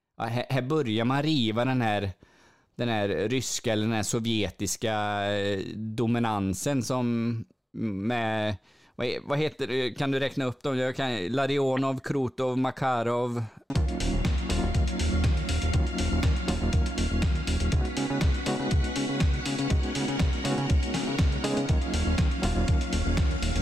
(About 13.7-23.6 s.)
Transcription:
13.75 D#2 F#3 A#3 C#4 D#4 F4 F5, kick, closed hi-hat
13.88 closed hi-hat
14.00 D#1, open hi-hat
14.13 D#1
14.25 D#2, kick, snare, closed hi-hat
14.38 closed hi-hat
14.49 D#1 F#3 A#3 C#4 D#4 F4, open hi-hat
14.63 D#1
14.75 D#2, kick, closed hi-hat
14.88 closed hi-hat
14.99 D#1, open hi-hat
15.13 D#1
15.24 D#2, kick, snare, closed hi-hat
15.37 closed hi-hat
15.49 D#1, open hi-hat
15.62 D#1, closed hi-hat
15.73 D#2 F#3 A#3 C#4 D#4 F4, kick, closed hi-hat
15.87 closed hi-hat
15.98 D#1, open hi-hat
16.12 D#1
16.23 D#2, kick, snare, closed hi-hat
16.36 closed hi-hat
16.47 D#1 F#3 A#3 C#4 D#4 F4, open hi-hat
16.61 D#1
16.73 D#2, kick, closed hi-hat
16.86 closed hi-hat
16.98 D#1, open hi-hat
17.11 D#1
17.22 D#2, kick, snare, closed hi-hat
17.35 closed hi-hat
17.47 D#1, open hi-hat
17.60 D#1, closed hi-hat
17.72 C#2 G#3 B3 C#4 D#4 F#4 B4 F#5, kick, closed hi-hat
17.85 closed hi-hat
17.97 C#3, open hi-hat
18.10 C#3
18.21 C#2, kick, snare, closed hi-hat
18.34 closed hi-hat
18.46 C#3 G#3 B3 C#4 D#4 F#4, open hi-hat
18.59 C#3
18.71 C#2, kick, closed hi-hat
18.84 closed hi-hat
18.96 C#3, open hi-hat
19.09 C#3
19.20 C#2, kick, snare, closed hi-hat
19.34 closed hi-hat
19.46 C#3, open hi-hat
19.59 C#3, closed hi-hat
19.70 C#2 G#3 B3 C#4 D#4 F#4 A#4, kick, closed hi-hat
19.83 closed hi-hat
19.95 C#3, open hi-hat
20.08 C#3, closed hi-hat
20.19 C#2, kick, snare, closed hi-hat
20.33 closed hi-hat
20.44 C#3 G#3 B3 C#4 D#4 F#4, open hi-hat
20.57 C#3, closed hi-hat
20.70 C#2, kick, closed hi-hat
20.83 closed hi-hat
20.94 C#3, snare, open hi-hat
21.07 C#3
21.19 C#2, kick, snare, closed hi-hat
21.32 closed hi-hat
21.44 C#3 G#3 B3 C#4 D#4 G#4, open hi-hat
21.57 C#3, closed hi-hat
21.68 D#2 F#3 A#3 C#4 D#4 F4 F5, kick, closed hi-hat
21.82 closed hi-hat
21.93 D#1, open hi-hat
22.06 D#1
22.18 D#2, kick, snare, closed hi-hat
22.31 closed hi-hat
22.42 D#1 F#3 A#3 C#4 D#4 F4, open hi-hat
22.56 D#1
22.68 D#2, kick, closed hi-hat
22.81 closed hi-hat
22.93 D#1, open hi-hat
23.06 D#1
23.17 D#2, kick, snare, closed hi-hat
23.31 closed hi-hat
23.42 D#1, open hi-hat
23.55 D#1, closed hi-hat

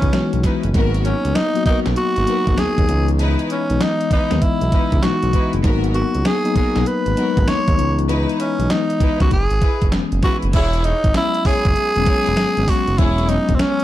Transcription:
Already playing: E3 G#3 B3 C#4 D#4
0.02 C#2, kick, closed hi-hat
0.13 B1 E3 G#3 B3 F#4, snare, closed hi-hat
0.33 B1, closed hi-hat
0.43 D#4 E4 B4, kick, snare, closed hi-hat
0.63 F#1, closed hi-hat
0.74 G#1 F#3 A#3 B3 D#4 F#4 A#4, kick, closed hi-hat
0.94 closed hi-hat
1.05 C#4, closed hi-hat
1.25 C#2, closed hi-hat
1.35 D#4, snare, closed hi-hat
1.55 F#3 A#3 B3 F#4, closed hi-hat
1.66 B1 B3 D#4 F#4 A#4, kick, closed hi-hat
1.86 B1, snare, closed hi-hat
1.96 F#4, closed hi-hat
2.16 G#1, closed hi-hat
2.27 F#3 A#3 B3 D#4 F#4 A#4, closed hi-hat
2.47 G#1, kick, closed hi-hat
2.58 D#2 G#4, snare, closed hi-hat
2.78 D#2, kick, closed hi-hat
2.88 C#2 E3 G#3 B3 D#4, closed hi-hat
3.08 closed hi-hat
3.19 D#4 E4 B4, closed hi-hat
3.39 closed hi-hat
3.50 C#4, closed hi-hat
3.70 B1 E3 G#3 B3 D#4, closed hi-hat
3.81 D#4, snare, closed hi-hat
4.01 closed hi-hat
4.11 D#2 D#4 E4 B4, kick, closed hi-hat
4.30 D#2 E3 G#3 B3 D#5, snare, closed hi-hat
4.42 E4, kick, closed hi-hat
4.61 B1, closed hi-hat
4.72 D#4 E4 B4, kick, closed hi-hat
4.92 C#2, kick, closed hi-hat
5.03 B1 E3 G#3 B3 D#4 F#4, snare, closed hi-hat
5.23 B1, closed hi-hat
5.33 D#4 E4 B4, kick, closed hi-hat
5.53 F#1, closed hi-hat
5.64 G#1 F#3 A#3 B3 D#4 F#4 A#4, kick, closed hi-hat
5.84 closed hi-hat
5.94 F#4, closed hi-hat
6.15 C#2, closed hi-hat
6.25 G#4, snare, closed hi-hat
6.44 F#3 A#3 B3 D#4, closed hi-hat
6.56 B1 B3 F#4 G#4 A#4, kick, closed hi-hat
6.76 B1, snare, closed hi-hat
6.86 B4, closed hi-hat
7.06 G#1, closed hi-hat
7.17 F#3 G#3 B3 D#4 F#4 A#4, closed hi-hat
7.37 G#1, kick, closed hi-hat
7.47 D#2 C#5, snare, closed hi-hat
7.68 D#2, kick, closed hi-hat
7.78 C#2 E3 G#3 B3 D#4, closed hi-hat
7.99 closed hi-hat
8.09 D#4 E4 B4, closed hi-hat
8.29 closed hi-hat
8.40 C#4, closed hi-hat
8.59 B1 E3 G#3 B3 D#4, closed hi-hat
8.70 D#4, snare, closed hi-hat
8.90 closed hi-hat
9.00 C#2 D#4 E4 B4, kick, closed hi-hat
9.20 C#2 E3 G#3 B3 D#4 F#4, kick, snare, closed hi-hat
9.31 F#1 G#4, kick, closed hi-hat
9.50 G#1, closed hi-hat
9.62 E4 G#4 B4, kick, closed hi-hat
9.82 F#1, kick, closed hi-hat
9.92 F#1 E3 G#3 B3 C#4, snare, closed hi-hat
10.12 F#1, closed hi-hat
10.23 E4 F#4 G#4 B4, kick, snare, closed hi-hat
10.42 F#1, closed hi-hat
10.53 E1 E4 G#4 C#5, kick, closed hi-hat, crash
10.73 closed hi-hat
10.84 D#4, closed hi-hat
11.04 G#1, kick, closed hi-hat
11.14 F#3 G#3 B3 C#4 E4, snare, closed hi-hat
11.34 closed hi-hat
11.45 F#1 E4 G#4 C#5, kick, open hi-hat
11.65 F#1, kick, closed hi-hat
11.76 closed hi-hat
11.96 E1 F#3 G#3 B3 C#4, closed hi-hat
12.06 E4 G#4 C#5, kick, closed hi-hat
12.26 E1, closed hi-hat
12.37 G#1, snare, closed hi-hat
12.57 G#1 F#3 G#3 B3 C#4, closed hi-hat
12.68 F#4, kick, snare, open hi-hat
12.87 F#1, closed hi-hat
12.98 E1 E4 G#4 C#5, kick, closed hi-hat
13.18 closed hi-hat
13.29 F#3 G#3 B3 C#4 D#4, closed hi-hat
13.49 E1, kick, closed hi-hat
13.55 C4
13.59 C#4, snare, closed hi-hat
13.80 closed hi-hat

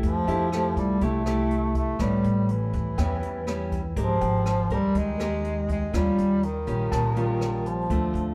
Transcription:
Already playing: A3 E4 G4
0.03 F2 F3, kick, closed hi-hat
0.27 F2 A3 E4 G4 E5, closed hi-hat
0.52 A3 E4 G4, cross-stick, closed hi-hat
0.77 C2 G3, kick, closed hi-hat
1.01 C2 C3 A3 E4 G4, kick, closed hi-hat
1.26 A3 E4 G4, cross-stick, closed hi-hat
1.51 closed hi-hat
1.75 A3, kick, closed hi-hat
1.99 A1 A2 G3 B3 C#4, kick, cross-stick, closed hi-hat
2.24 A1, closed hi-hat
2.49 E3, closed hi-hat
2.73 E2, kick, closed hi-hat
2.98 E2 E3 G3 B3 C#4 G5, kick, cross-stick, closed hi-hat
3.23 closed hi-hat
3.47 G3 B3 C#4, cross-stick, closed hi-hat
3.72 kick, closed hi-hat
3.96 G#1 F3 G#3 C4 G4 A#4, kick, closed hi-hat
4.21 G#1 G5, closed hi-hat
4.46 cross-stick, closed hi-hat
4.70 D#2 G3 C4 G4 A#4, kick, closed hi-hat
4.95 D#2 D#3 G#3, kick, closed hi-hat
5.19 C4 G4 A#4, cross-stick, closed hi-hat
5.44 closed hi-hat
5.69 G#3, kick, closed hi-hat
5.93 D#2 D#3 G3 C#4 F4, kick, cross-stick, closed hi-hat
6.18 D#2, closed hi-hat
6.43 D#3, closed hi-hat
6.67 A#1 G3 C#4 F4, closed hi-hat
6.92 A#1 A#2 A5, kick, cross-stick, closed hi-hat
7.16 G3 C#4 F4, closed hi-hat
7.41 cross-stick, closed hi-hat
7.66 F3, closed hi-hat
7.90 D2 D3 A3 C4 F4, kick, closed hi-hat
8.14 D2, closed hi-hat

